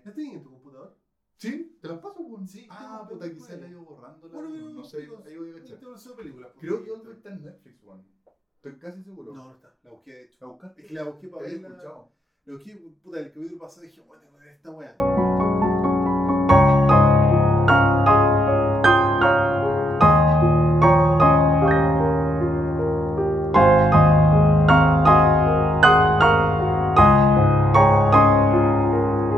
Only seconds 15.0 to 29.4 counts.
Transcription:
grand piano
Already playing: B1 F#3 B3 C#4 B4 C#5 D#5 F#5 A5 C#6 A6 D#7
15.17 F#3 B5
15.40 G#3 C#6
15.62 F#3 A5
15.84 C#4 C#6
16.06 B5
16.29 C#4 C#6
16.49 C#2 C#5 G5 A#5 C#6
16.89 G#2 D#5 G#5 C6 D#6
17.31 F3
17.68 C#4 F5 A#5 C#6 F6
18.06 G#4 D#5 G#5 C6 D#6
18.47 C#5
18.84 F4 G5 C6 D#6 G6
19.21 C#5 F5 A#5 C#6 F6
19.63 G#4
20.01 D#2 D#5 G#5 C6 D#6
20.42 A#2
20.82 F3 C#5 G5 A#5 C#6
21.20 C#4 D#5 G#5 C6 D#6
21.62 G4 F5 C#6
21.68 G6 A#6
22.00 A#4
22.40 F4
22.79 A#4
23.18 G4
23.54 G#1 C5 F5 G#5 C6
23.92 D#2 D#5 G#5 C6 D#6
24.32 G#3
24.69 C4 F5 A#5 C#6 F6
25.05 F#4 D#5 G#5 C6 D#6
25.46 A#4
25.83 G#4 F#5 C6 D#6 F#6
26.21 A#4 F5 A#5 C#6 F6
26.60 F#4
26.96 C#2 D#5 G#5 C6 D#6
27.37 G#2
27.74 G#3 C#5 G5 A#5 C#6
28.12 C#4 D#5 G#5 C6 D#6
28.53 F4
28.93 A#4
29.30 G#4

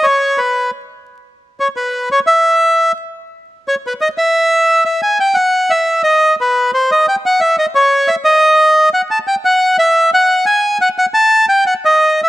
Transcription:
bandoneon
0.03 C#5
0.38 B4
1.60 C#5
1.76 B4
2.12 C#5
2.27 E5
3.68 C#5
3.87 B4
4.01 D#5
4.18 E5
4.85 E5
5.02 G#5
5.20 G5
5.34 F#5
5.70 E5
6.03 D#5
6.41 B4
6.74 C5
6.91 D#5
7.08 G5
7.26 F#5
7.41 E5
7.59 D#5
7.75 C#5
8.08 E5
8.25 D#5
8.94 F#5
9.11 A5
9.27 G5
9.45 F#5
9.79 E5
10.14 F#5
10.46 G#5
10.81 F#5
10.98 F#5
11.14 A5
11.49 G5
11.66 F#5
11.85 D#5
12.24 E5

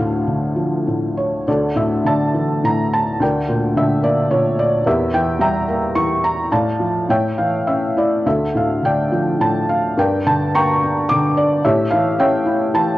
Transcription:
felt piano
Already playing: D2 A4 F5
0.00 A2
0.27 D3
0.56 F3
0.87 A2
1.17 C#5
1.48 D2 A4 D5
1.75 A2 E5
2.04 D3 D5 E5 A5
2.34 E3
2.64 A2 A#5
2.94 A5
3.20 D2 A#4 D5 G5
3.49 A#2
3.76 D3 E5
4.02 A#3 D5
4.31 A#2 C#5
4.59 D5
4.86 E2 G4 A#4 E5
5.14 E3 G5
5.39 G3 E5 G5 A#5
5.68 A#3
5.95 E3 C#6
6.24 A#5
6.51 A2 D5 F5 A5
6.79 F3
7.09 A2 C#5 E5 G5
7.38 E3 F5
7.67 C#4 E5
7.97 E4 D5
8.26 D2 A4 E5
8.55 A2 F5
8.83 D3 D5 G5
9.12 F3
9.40 A2 A5
9.69 F5
9.97 G2 A#4 D5 G5
10.26 D3 A5
10.55 A#3 G5 A#5 C#6
10.83 D4
11.09 D3 D6
11.37 D5
11.65 A2 G4 C#5 E5
11.91 E3 F5
12.19 C#4 C#5 E5 G5
12.46 E4
12.74 E3 A5

